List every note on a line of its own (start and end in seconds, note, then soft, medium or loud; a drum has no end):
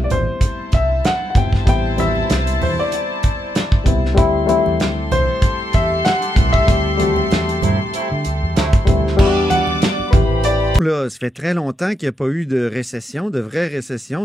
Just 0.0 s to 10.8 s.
0.00 1.34 G3 medium
0.00 0.48 A3 medium
0.00 1.35 B3 medium
0.00 1.36 C4 medium
0.00 1.37 E4 medium
0.04 0.10 D5 medium
0.10 0.25 A1 medium
0.10 0.75 C5 medium
0.10 closed hi-hat medium
0.10 high conga medium
0.10 low conga medium
0.41 4.14 E4 medium
0.41 4.14 C5 medium
0.41 4.14 A5 medium
0.41 kick medium
0.41 closed hi-hat medium
0.41 muted conga soft
0.72 1.00 C2 medium
0.72 1.03 E5 medium
0.72 kick medium
0.72 closed hi-hat medium
0.72 muted conga soft
1.05 1.28 F#5 medium
1.05 snare loud
1.05 closed hi-hat medium
1.05 muted conga soft
1.30 1.60 G3 medium
1.30 1.36 F#5 medium
1.35 1.63 G1 medium
1.35 1.61 B3 medium
1.35 1.61 C4 medium
1.35 1.62 E4 medium
1.35 1.68 G5 medium
1.35 kick medium
1.35 closed hi-hat medium
1.35 muted conga soft
1.35 low conga medium
1.53 kick medium
1.53 snare soft
1.66 2.22 A1 medium
1.66 1.92 G3 medium
1.66 1.92 B3 medium
1.66 1.93 C4 medium
1.66 1.93 E4 medium
1.66 1.97 G5 medium
1.66 kick loud
1.66 closed hi-hat medium
1.97 2.98 G3 medium
1.97 2.99 C4 medium
1.97 3.00 E4 medium
1.97 2.99 B4 medium
1.97 2.64 E5 medium
1.97 closed hi-hat medium
1.97 high conga medium
2.16 high conga medium
2.30 2.57 C2 medium
2.30 snare medium
2.30 closed hi-hat medium
2.30 muted conga soft
2.47 closed hi-hat medium
2.62 2.76 E2 medium
2.62 2.79 C5 medium
2.62 open hi-hat soft
2.62 high conga medium
2.62 low conga medium
2.79 3.83 D5 medium
2.92 closed hi-hat medium
2.92 muted conga soft
3.23 kick medium
3.23 closed hi-hat medium
3.55 snare medium
3.55 closed hi-hat medium
3.55 muted conga soft
3.72 kick medium
3.84 4.14 C2 medium
3.84 4.11 G3 medium
3.84 4.11 B3 medium
3.84 4.12 C4 medium
3.84 4.13 E4 medium
3.84 kick medium
3.84 closed hi-hat medium
3.84 low conga medium
4.05 snare soft
4.15 4.45 D2 loud
4.15 4.42 G3 medium
4.15 4.42 A3 medium
4.15 4.43 C4 medium
4.15 4.43 E4 loud
4.15 9.15 G4 medium
4.15 9.15 A4 medium
4.15 9.15 C6 loud
4.15 kick loud
4.15 closed hi-hat medium
4.15 muted conga soft
4.46 5.48 G3 medium
4.46 5.49 A3 medium
4.46 5.50 C4 medium
4.46 5.50 E4 medium
4.46 closed hi-hat medium
4.46 high conga medium
4.66 4.81 E2 medium
4.66 high conga medium
4.80 5.08 D2 medium
4.80 snare loud
4.80 closed hi-hat medium
4.80 muted conga soft
5.12 5.27 C2 loud
5.12 5.77 C5 loud
5.12 closed hi-hat medium
5.12 muted conga soft
5.12 high conga medium
5.12 low conga medium
5.42 kick medium
5.42 closed hi-hat medium
5.73 6.02 E2 medium
5.73 6.07 E5 medium
5.73 kick medium
5.73 closed hi-hat medium
6.05 6.50 F#5 loud
6.05 snare medium
6.05 closed hi-hat medium
6.22 closed hi-hat medium
6.35 6.64 C2 medium
6.35 6.62 G3 medium
6.35 6.62 A3 medium
6.35 6.62 C4 medium
6.35 6.63 E4 medium
6.35 kick loud
6.35 closed hi-hat medium
6.35 muted conga soft
6.35 low conga medium
6.53 8.52 E5 loud
6.53 kick medium
6.66 7.23 D2 loud
6.66 6.93 G3 medium
6.66 6.94 A3 medium
6.66 6.94 C4 medium
6.66 6.95 G4 medium
6.66 kick loud
6.66 closed hi-hat medium
6.98 7.99 G3 medium
6.98 8.00 A3 medium
6.98 8.00 C4 medium
6.98 8.01 F#4 medium
6.98 closed hi-hat medium
6.98 muted conga soft
6.98 high conga medium
7.16 high conga medium
7.31 7.59 E2 medium
7.31 snare loud
7.31 closed hi-hat medium
7.31 muted conga soft
7.49 closed hi-hat medium
7.62 7.78 G2 loud
7.62 7.77 C3 medium
7.62 7.77 A3 medium
7.62 7.77 E4 medium
7.62 closed hi-hat medium
7.62 muted conga soft
7.62 high conga medium
7.62 low conga medium
7.94 8.08 C3 medium
7.94 8.08 A3 medium
7.94 8.08 E4 medium
7.94 closed hi-hat medium
8.11 8.24 D3 loud
8.25 8.40 D2 medium
8.25 closed hi-hat medium
8.43 8.55 E2 medium
8.56 8.71 D2 medium
8.56 9.16 C3 medium
8.56 9.16 A3 medium
8.56 9.16 E4 medium
8.56 snare loud
8.56 closed hi-hat medium
8.56 muted conga soft
8.73 kick loud
8.73 closed hi-hat soft
8.85 9.15 D2 medium
8.85 9.12 G3 medium
8.85 9.13 A3 medium
8.85 9.13 C4 medium
8.85 9.14 E4 medium
8.85 kick medium
8.85 closed hi-hat medium
8.85 low conga medium
9.07 snare soft
9.17 9.47 E2 medium
9.17 9.80 B2 medium
9.17 10.12 G3 medium
9.17 9.80 G3 medium
9.17 10.12 B3 medium
9.17 9.80 D4 medium
9.17 10.13 D4 medium
9.17 9.27 E4 medium
9.17 10.11 D5 medium
9.17 10.11 D6 medium
9.17 kick loud
9.17 crash loud
9.17 muted conga soft
9.27 10.17 F#4 loud
9.50 10.09 F#5 loud
9.50 closed hi-hat medium
9.50 muted conga soft
9.50 high conga medium
9.67 high conga medium
9.82 snare loud
9.82 closed hi-hat loud
9.82 muted conga soft
9.99 muted fingered electric bass stroke soft
10.11 10.79 A1 loud
10.11 10.79 E3 medium
10.11 10.79 C4 medium
10.11 10.79 E4 medium
10.11 10.79 G4 medium
10.11 10.79 B4 medium
10.11 10.79 C5 medium
10.11 10.79 B5 medium
10.11 kick loud
10.11 closed hi-hat medium
10.11 muted conga soft
10.11 high conga medium
10.11 low conga medium
10.44 10.79 D5 loud
10.44 closed hi-hat medium
10.44 muted conga soft
10.74 kick medium
10.74 closed hi-hat medium
10.74 muted conga soft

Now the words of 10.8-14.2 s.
Là. Ça fait très longtemps qu'il n'y a pas eu de récession, de vraie récession.